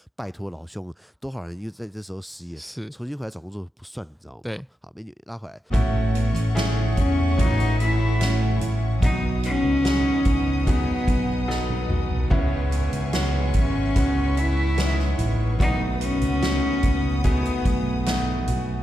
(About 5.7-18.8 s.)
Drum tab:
CC |----------------|----------------|x---------------|----------------|
HH |x-xxx-x-xxx-x-x-|x-x-x-x-x-x-----|--xxx-x-x-x-x-x-|x-xxx-x-xxx-x-x-|
SD |----o-------o---|----o-------o---|----o-------oo--|----o-------o---|
T1 |----------------|-------------o--|----------------|----------------|
T2 |----------------|--------------o-|----------------|----------------|
FT |----------------|---------------o|----------------|----------------|
BD |o-----o-o-------|o-----o-o-o-----|o-----o-o-------|o-----o-o-o-----|